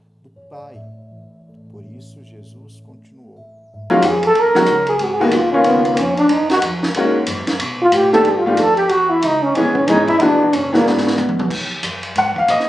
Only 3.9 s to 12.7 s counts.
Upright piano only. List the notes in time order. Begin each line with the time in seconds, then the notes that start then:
3.90 D#3 F#3 G#3 C#4 F4
4.55 D#3 F#3 G#3 C#4 F#4
5.20 D#3 G#3 A#3 B3 F#4
5.53 D#3 A#3 B3 C#4 F4
6.96 D#3 G#3 A#3 C#4 F#4
8.13 D#3 A3 B3 D4 G4
8.46 D#3 A3 B3 D4 F4
9.57 E3 G#3 B3 C#4 G#4
9.89 E3 G#3 B3 C#4 G#4
10.20 E3 G#3 B3 D4 F#4
10.72 E3 G#3 B3 D4 F#4
12.18 F#5
12.38 F5
12.50 D#5